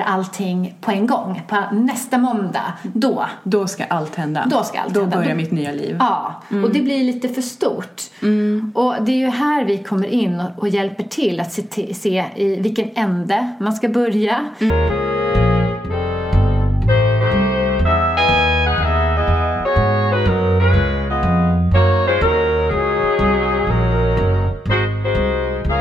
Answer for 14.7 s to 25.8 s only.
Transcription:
Already playing: D#2 G#3 C#4 F4 A#4
14.87 C#2 F3 A#3 C#4 G#4
15.35 A#1
15.69 muted upright bass stroke
15.84 F1
15.90 G3 C4 D#4 A4
16.33 G1
16.82 A1
16.88 A3 D#4 G4 C5
17.20 A3 D#4 G4 C5
17.31 C2
17.79 E2
17.86 B3 D#4 G#4 E5
18.17 E4 B4 D#5 G#5
18.28 D#2
18.65 D#4 G#4 B4 F#5
18.78 D#2
18.82 B3 D#4 G#4 E5
19.16 B3 E4 G#4 D#5
19.27 E2
19.60 muted upright bass stroke
19.64 B3 F#4 G#4 C#5
19.76 G#2
20.12 G#3 D#4 F#4 B4
20.25 F#2 F#3 B3 D#4 A#4
20.59 G#3 C#4 F4 B4
20.74 C#2
21.10 B3 F4 G#4 D#5
21.23 F2
21.71 F#2 A#3 D#4 F#4 C#5
22.07 G#3 C#4 F4 C5
22.21 D#2 F#3 C#4 D#4 A#4
22.70 C#2 F#3 C#4 D#4 G#4
23.03 muted upright bass stroke
23.19 C2
23.67 A#1 F#3 C#4 D#4 A#4
24.17 F#1
24.51 muted upright bass stroke
24.65 G#1 D#4 F#4 C5
24.70 G#3
25.03 G#3 D#4 F#4 C5
25.15 C2
25.65 C#2
25.69 C#4 G#4 A#4 F5

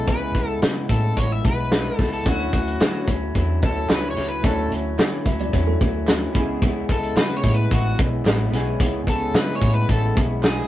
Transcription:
Already playing: B3 C#4 E4 G#4
0.07 C#2 C#3 G#3 B3 E4 B4, kick, closed hi-hat
0.35 C#2 G#3 B3 E4, kick, closed hi-hat
0.48 A4
0.62 C#3 G#3 B3 E4, snare, closed hi-hat
0.89 A2 G#3 B3 E4 A4, kick, closed hi-hat
1.16 A1 C#3 G#3 B3 E4 C#5, kick, closed hi-hat
1.32 E5
1.44 B1 G#3 B3 E4 B4, kick, closed hi-hat
1.70 C#3 G#3 B3 E4, snare, closed hi-hat
1.97 C#2 B3 E4 A4, kick, snare, open hi-hat
2.02 G#3
2.13 A4
2.24 D2 D3 F#3 A3 C#4 E4, kick, closed hi-hat
2.28 E4 F#4
2.53 D2 F#3 C#4, kick, closed hi-hat
2.67 closed hi-hat
2.80 D3 F#3 C#4 E4, snare, clap, closed hi-hat
3.07 D2 F#3 C#4 E4, kick, closed hi-hat
3.35 E2 D3 F#3 C#4 E4, kick, closed hi-hat
3.62 D2 F#3 C#4 E4 A4, kick, closed hi-hat
3.89 C#2 D3 F#3 C#4 E4 B4, snare, clap, closed hi-hat
4.11 C#5
4.16 C#2 F#3 C#4 E4, snare, closed hi-hat
4.28 B4
4.42 D2 D3 F#3 A3 C#4 E4, kick, closed hi-hat
4.46 E4 F#4 A4
4.70 D2 F#3 C#4 E4, closed hi-hat
4.98 D3 F#3 C#4 E4, snare, clap, closed hi-hat
5.25 D2 F#3 C#4 E4 E5, kick, closed hi-hat
5.39 D5, closed hi-hat
5.52 E2 D3 F#3 C#4 E4 C#5, kick, closed hi-hat
5.67 A4
5.80 D2 F#3 C#4 E4, kick, closed hi-hat
6.07 D3 F#3 C#4 E4, snare, clap, closed hi-hat
6.32 C#2 B3 C#4 E4, kick, closed hi-hat
6.38 G#3 G#4
6.62 C#3 G#3 B3 E4, kick, closed hi-hat
6.88 C#2 G#3 B3 E4 A4, kick, closed hi-hat
7.03 closed hi-hat
7.15 C#3 G#3 B3 E4 B4, snare, clap, closed hi-hat
7.37 C#5
7.43 A2 B3 E4, kick, closed hi-hat
7.47 G#3
7.54 B4
7.71 A1 C#3 G#3 B3 E4 F#4, kick, closed hi-hat
7.98 B1 G#3 B3 E4, kick, closed hi-hat
8.24 A1 C#3 G#3 B3 E4, snare, clap, closed hi-hat
8.50 B1 B3 C#4 E4, snare, closed hi-hat
8.55 G#3 G#4
8.79 C#2 C#3 G#3 B3 E4, kick, closed hi-hat
9.06 C#2 G#3 B3 E4 A4, kick, closed hi-hat
9.33 C#3 G#3 B3 E4 B4, snare, clap, closed hi-hat
9.55 C#5
9.60 A2 G#3 B3 E4, kick, closed hi-hat
9.74 B4
9.88 A1 C#3 G#3 B3 E4, kick, closed hi-hat
9.92 A4
10.15 B1 B3 C#4 E4 G#4, kick, closed hi-hat
10.19 G#3
10.42 C#3 G#3 B3 E4 G#4, snare, clap, closed hi-hat

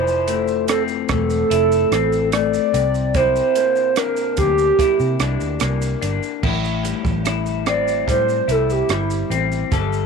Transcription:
Already playing: F1 F3 E4 C5
0.08 shaker
0.27 A3, closed hi-hat, shaker
0.48 shaker
0.68 C4 A4, cross-stick, closed hi-hat, shaker
0.88 shaker
1.09 E1 A3 A4, kick, cross-stick, closed hi-hat, shaker
1.30 shaker
1.50 F1 E4, closed hi-hat, shaker
1.72 shaker
1.91 A1 C4, cross-stick, closed hi-hat, shaker
2.12 shaker
2.32 A3 D5, cross-stick, closed hi-hat, shaker
2.54 shaker
2.74 C2 C3, closed hi-hat, shaker
2.94 shaker
3.15 C3 E4 C5, kick, closed hi-hat, shaker
3.36 shaker
3.56 A#3, closed hi-hat, shaker
3.76 shaker
3.96 D4 A#4, cross-stick, closed hi-hat, shaker
4.17 shaker
4.37 D2 A#3 G4, kick, closed hi-hat, shaker
4.58 shaker
4.79 E4, kick, closed hi-hat, shaker
5.00 C3, shaker
5.20 C2 D4, cross-stick, closed hi-hat, shaker
5.41 D2, shaker
5.60 C2 A#3, cross-stick, closed hi-hat, shaker
5.82 shaker
6.02 G1 D4, closed hi-hat, shaker
6.23 shaker
6.43 A1 A2 E4, kick, crash
6.65 shaker
6.83 G3, closed hi-hat, shaker
7.05 A1, kick, shaker
7.25 E4, cross-stick, closed hi-hat, shaker
7.46 shaker
7.66 C4 D5, cross-stick, closed hi-hat, shaker
7.88 shaker
8.07 A2 G3 C5, kick, closed hi-hat, shaker
8.29 shaker
8.48 C2 E4 A4, closed hi-hat, shaker
8.70 G4, shaker
8.89 G1 G3 E4, cross-stick, closed hi-hat, shaker
9.10 shaker
9.30 A1 C4, closed hi-hat, shaker
9.52 shaker
9.72 G1 G3 A4, kick, closed hi-hat, shaker
9.93 shaker

